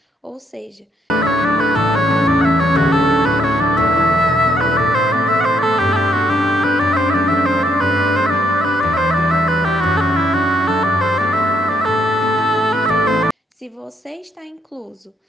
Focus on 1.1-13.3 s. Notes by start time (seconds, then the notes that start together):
Already playing: D1 D2 A2 B3 B4
1.10 F#3 A3 D4
1.22 A2 E5
1.27 C#5
1.42 F#3 A3 D4 D5
1.59 F#3 A3 D4 B4
1.75 A1 A2 A4
1.93 G3 A3 C#4 C#5
2.09 G3 A3 C#4
2.25 E2 D5
2.41 G3 A3 C#4 E5 F#5
2.59 G3 A3 C#4 C#5
2.75 D1 D2 F#4
2.92 F#3 A3 D4 A4
3.10 F#3 A3 D4
3.26 A2 B4
3.40 F#3 A3 D4 E5
3.44 C#5
3.60 F#3 A3 D4 D5
3.77 E1 E2 E5
3.96 G3 B3 E4
4.12 G3 B3 E4
4.28 B2
4.46 G3 B3 E4
4.57 F#5
4.61 G3 B3 E4 B4
4.77 A2 D5
4.95 C5
5.12 A3 B3 C4 D5
5.28 A3 B3 C4 E5
5.40 F#5
5.45 C5
5.59 A3 A4 D5
5.63 B3 C4
5.79 G2 G4
5.93 G4 A4
6.13 G3 B3 D4 F#4
6.29 G3 B3 D4 G4
6.64 G3 B3 D4 B4
6.79 F#2 D5
6.93 C5 E5
7.10 D5 E5
7.14 F#3 A3 D4
7.28 F#3 A3 D4 E5
7.46 C5
7.63 F#3 A3 D4 D5
7.80 G2 B4
8.16 G3 B3 D4 C5
8.26 E5
8.30 G3 B3 D4 D5
8.61 B4 E5
8.67 G3 B3 D4
8.80 E2 D5
8.94 C5 E5
9.11 D5 E5
9.16 G3 E4 F#4
9.31 G3 E4 F#4 E5
9.48 B4
9.65 G3 E4 F#4 G4
9.80 F#2 F#4
9.97 F#4 A4
10.16 F#3 D4 E4
10.34 F#3 D4 E4 F#4
10.68 F#3 D4 E4 A4
10.83 G2 D5
11.01 C5
11.18 A3 B3 G4 D5
11.33 A3 B3 G4 E5
11.69 A3 B3 G4 D5
11.81 E5
11.85 A2 A4
12.21 A3 C4 E4
12.37 A3 C4 E4
12.72 A3 C4 E4 B4
12.86 A1 A2 E5
12.90 D5
13.06 A3 B3 C4 C5
13.22 A3 B3 C4 D5